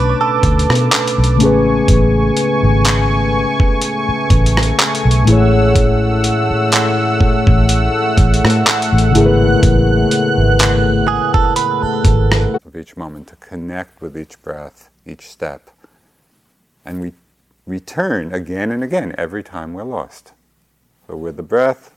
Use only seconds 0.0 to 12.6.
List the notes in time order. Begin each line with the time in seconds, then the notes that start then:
Already playing: B1 B2 A3 C#4 D4 B4 A5 D6
0.21 A4
0.43 D2, kick, closed hi-hat
0.59 closed hi-hat
0.69 B2, cross-stick
0.75 closed hi-hat
0.91 clap, closed hi-hat
1.07 closed hi-hat
1.18 B1
1.24 closed hi-hat
1.36 C#3 A3 G#5 C#6, closed hi-hat
1.40 A1 C#4 G#4
1.45 B4
1.88 A1, kick, closed hi-hat
2.37 closed hi-hat
2.63 G#1
2.85 clap, closed hi-hat
3.60 kick
3.82 closed hi-hat
4.09 muted fingered electric bass stroke
4.30 A1, kick, closed hi-hat
4.46 closed hi-hat
4.57 cross-stick
4.63 closed hi-hat
4.79 clap, closed hi-hat
4.95 closed hi-hat
5.05 B1
5.11 closed hi-hat
5.23 A2 A3 F#5 E6
5.27 A1 E4 G#4, closed hi-hat
5.32 C#5
5.76 kick, closed hi-hat
6.24 closed hi-hat
6.51 muted fingered electric bass stroke
6.72 clap, closed hi-hat
7.21 muted fingered electric bass stroke, kick
7.47 A1, kick
7.69 closed hi-hat
8.18 A1, kick, closed hi-hat
8.34 closed hi-hat
8.44 A2, cross-stick
8.50 closed hi-hat
8.66 clap, closed hi-hat
8.82 closed hi-hat
8.93 A1
8.98 closed hi-hat
9.11 C#3 A3 F#6
9.15 G#1 E4 G#4, closed hi-hat
9.19 A#4
9.26 B4
9.63 A1, kick, closed hi-hat
10.11 closed hi-hat
10.38 G#1
10.59 clap, closed hi-hat
11.08 G#4
11.34 A4, kick
11.56 B4, closed hi-hat
11.82 A4, muted fingered electric bass stroke
12.05 G#1, kick, closed hi-hat
12.32 cross-stick
12.54 A4 F#5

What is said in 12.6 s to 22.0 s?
of each moment, to connect with each breath, each step. And we return again and again every time we're lost. So with the breath,